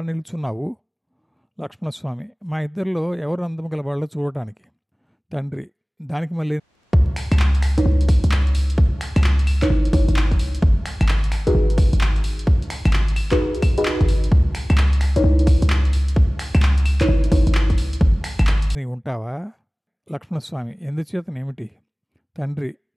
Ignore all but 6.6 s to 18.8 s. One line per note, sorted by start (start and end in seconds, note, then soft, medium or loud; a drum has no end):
6.93 7.05 C#2 loud
6.93 kick loud
7.16 finger snap medium
7.16 open hi-hat loud
7.32 7.82 C#2 medium
7.32 finger snap medium
7.32 closed hi-hat medium
7.32 claves medium
7.39 clap loud
7.55 closed hi-hat medium
7.62 finger snap medium
7.62 open hi-hat loud
7.78 9.59 D#4 loud
7.78 9.59 E4 medium
7.78 9.59 B4 medium
7.78 9.59 C#5 loud
7.78 kick medium
7.78 closed hi-hat medium
7.86 8.18 C#2 medium
8.01 closed hi-hat soft
8.09 kick loud
8.09 open hi-hat loud
8.24 8.87 C#2 medium
8.24 closed hi-hat medium
8.32 clap loud
8.47 closed hi-hat soft
8.55 open hi-hat loud
8.70 closed hi-hat medium
8.78 kick loud
9.01 finger snap medium
9.01 open hi-hat loud
9.16 9.67 C#2 medium
9.16 finger snap medium
9.16 closed hi-hat medium
9.16 claves medium
9.24 clap loud
9.39 closed hi-hat soft
9.47 open hi-hat loud
9.47 claves medium
9.62 9.91 D#4 loud
9.62 9.91 E4 medium
9.62 9.91 B4 medium
9.62 9.91 C#5 loud
9.62 kick medium
9.62 clap medium
9.62 closed hi-hat medium
9.70 9.89 G#1 medium
9.85 closed hi-hat soft
9.93 10.05 G#1 loud
9.93 10.62 D#4 medium
9.93 10.61 E4 medium
9.93 10.61 B4 medium
9.93 10.61 C#5 medium
9.93 kick loud
9.93 open hi-hat loud
10.08 10.41 G#1 loud
10.08 closed hi-hat medium
10.16 clap loud
10.31 kick medium
10.31 closed hi-hat soft
10.39 10.59 C#2 loud
10.39 open hi-hat loud
10.55 closed hi-hat medium
10.62 10.74 G#1 loud
10.62 kick loud
10.86 finger snap medium
10.86 open hi-hat loud
11.01 11.52 G#1 medium
11.01 finger snap medium
11.01 closed hi-hat medium
11.01 claves medium
11.09 clap loud
11.24 closed hi-hat soft
11.32 finger snap medium
11.32 open hi-hat loud
11.47 13.28 D#4 medium
11.47 13.28 F#4 medium
11.47 13.28 G#4 medium
11.47 13.28 B4 loud
11.47 kick medium
11.47 closed hi-hat medium
11.55 11.87 G#1 medium
11.70 closed hi-hat soft
11.78 kick loud
11.78 open hi-hat loud
11.93 12.56 G#1 medium
11.93 closed hi-hat medium
12.01 clap loud
12.16 closed hi-hat soft
12.24 open hi-hat loud
12.39 closed hi-hat medium
12.47 kick loud
12.62 closed hi-hat soft
12.70 finger snap medium
12.70 open hi-hat loud
12.85 13.56 G#1 medium
12.85 finger snap medium
12.85 closed hi-hat medium
12.85 claves medium
12.93 clap loud
13.08 closed hi-hat soft
13.16 open hi-hat loud
13.16 claves medium
13.31 13.61 D#4 medium
13.31 13.61 F#4 medium
13.31 13.61 G#4 medium
13.31 13.61 B4 loud
13.31 kick medium
13.31 clap medium
13.31 closed hi-hat medium
13.55 13.79 D#2 medium
13.55 closed hi-hat soft
13.62 kick loud
13.62 open hi-hat medium
13.62 claves medium
13.78 13.93 D#1 loud
13.78 14.31 D#4 medium
13.78 14.31 F#4 medium
13.78 14.31 G#4 medium
13.78 14.31 B4 loud
13.78 closed hi-hat medium
13.85 clap loud
14.01 14.29 G#1 medium
14.01 kick medium
14.01 closed hi-hat soft
14.09 open hi-hat medium
14.24 closed hi-hat medium
14.32 14.43 C#2 loud
14.32 kick loud
14.55 finger snap soft
14.55 open hi-hat loud
14.70 15.21 C#2 medium
14.70 finger snap medium
14.70 closed hi-hat medium
14.70 claves medium
14.78 clap loud
14.93 closed hi-hat soft
15.01 finger snap medium
15.01 open hi-hat loud
15.16 16.97 D#4 loud
15.16 16.97 E4 medium
15.16 16.97 B4 medium
15.16 16.97 C#5 loud
15.16 kick medium
15.16 closed hi-hat medium
15.24 15.56 C#2 medium
15.39 closed hi-hat soft
15.47 kick loud
15.47 open hi-hat medium
15.62 16.25 C#2 medium
15.62 closed hi-hat medium
15.70 clap loud
15.85 closed hi-hat soft
15.93 open hi-hat loud
16.08 closed hi-hat medium
16.16 kick loud
16.39 finger snap soft
16.39 open hi-hat loud
16.55 17.05 C#2 medium
16.55 finger snap medium
16.55 closed hi-hat medium
16.55 claves medium
16.62 clap loud
16.78 closed hi-hat medium
16.86 open hi-hat loud
16.86 claves medium
17.01 17.30 D#4 medium
17.01 17.30 E4 medium
17.01 17.30 B4 medium
17.01 17.30 C#5 loud
17.01 kick medium
17.01 clap medium
17.01 closed hi-hat medium
17.09 17.28 G#1 medium
17.24 closed hi-hat medium
17.32 17.43 G#1 loud
17.32 18.00 D#4 medium
17.32 18.00 E4 medium
17.32 18.00 B4 medium
17.32 18.00 C#5 medium
17.32 kick medium
17.32 open hi-hat loud
17.47 17.79 G#1 loud
17.47 closed hi-hat medium
17.55 clap loud
17.70 kick medium
17.70 closed hi-hat soft
17.78 17.97 C#2 loud
17.78 open hi-hat loud
17.93 closed hi-hat medium
18.01 18.12 G#1 loud
18.01 kick loud
18.24 finger snap medium
18.24 open hi-hat loud
18.39 18.75 G#1 medium
18.39 finger snap medium
18.39 closed hi-hat medium
18.39 claves medium
18.47 clap loud
18.62 closed hi-hat medium
18.70 open hi-hat loud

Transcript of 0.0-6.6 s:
నిల్చున్నావు? లక్ష్మణస్వామి మా ఇద్దరిలో ఎవరు అందం గల చూడటానికి. తండ్రి దానికి మళ్ళీ